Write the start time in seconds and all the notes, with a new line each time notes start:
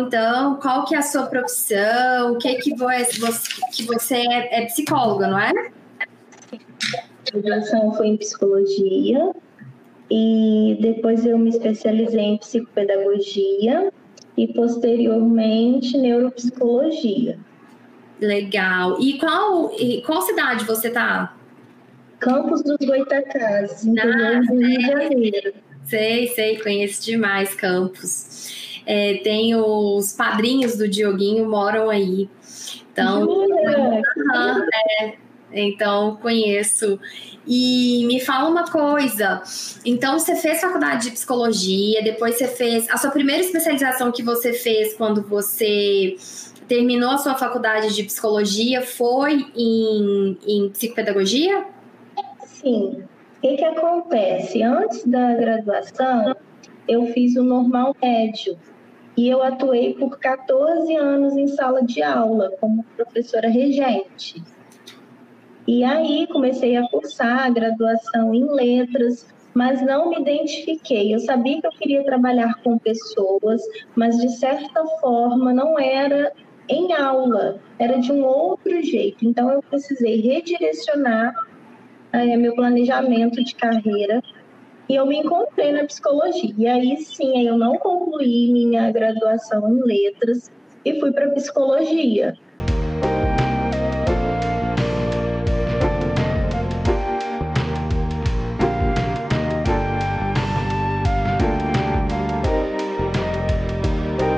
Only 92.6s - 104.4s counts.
Already playing: A#3 C4 D#4 G4 A#4
92.68 D#2, kick, ride
93.02 C2 C4 D#4 G4 A#4 G5, ride
93.23 kick
93.38 snare, ride
93.72 D#5, ride
93.92 ride
94.06 A#1 C4 D4 F4 A4 F5, kick, ride
94.42 ride
94.62 A#1
94.77 D5, snare, open hi-hat
94.97 snare
95.12 ride
95.47 D5, kick, ride
95.67 snare
95.80 F1 D3 C4 F4 A4, kick, ride
96.01 ride
96.16 D#5, snare, ride
96.36 kick
96.51 F5, ride
96.71 ride
96.85 A#3 D4 F4 G4 G5, kick, ride
97.21 ride
97.41 D#2
97.56 snare, ride
97.76 ride
97.91 kick, ride
98.11 ride
98.26 A#1, kick, ride
98.59 A#1 D3 A#3 F4 G4 F5, ride
98.81 kick
98.96 A#1, snare, ride
99.16 ride
99.30 D#2 D#5, snare, ride
99.50 ride
99.64 G1 G3 A#3 D4 F4 A4 G5, kick, ride
100.01 ride
100.20 G1
100.35 A5, snare, open hi-hat
100.56 snare
100.70 ride
101.05 F5, kick, ride
101.25 snare
101.39 D2 A#3 D4 F4 A4 G5, kick, ride
101.60 ride
101.74 snare, ride
101.94 kick
102.10 F5, ride
102.29 ride
102.43 C4 D#4 G4 A#4 D#5, kick, ride
102.79 ride
102.99 F1
103.14 D#5, snare, ride
103.34 ride
103.49 kick, ride
103.69 ride
103.84 D#2, kick, ride
104.18 C2 C4 D#4 G4 A#4 G5, ride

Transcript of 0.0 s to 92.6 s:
então, qual que é a sua profissão, o que que você, que você é, é psicóloga, não é? A graduação foi em psicologia, e depois eu me especializei em psicopedagogia e posteriormente neuropsicologia. Legal. E qual, e qual cidade você tá? Campos dos Goitacazes, interior do Rio de Janeiro. Sei, sei, conheço demais Campos. É, tem os padrinhos do Dioguinho moram aí. Então, é, então conheço. E me fala uma coisa. Então, você fez faculdade de psicologia, depois você fez. A sua primeira especialização que você fez quando você terminou a sua faculdade de psicologia foi em, em psicopedagogia? Sim. O que, que acontece? Antes da graduação, eu fiz o normal médio. E eu atuei por 14 anos em sala de aula como professora regente. E aí comecei a cursar a graduação em letras, mas não me identifiquei. Eu sabia que eu queria trabalhar com pessoas, mas de certa forma não era em aula, era de um outro jeito. Então eu precisei redirecionar é, meu planejamento de carreira e eu me encontrei na psicologia. E aí sim, eu não concluí minha graduação em letras e fui para psicologia.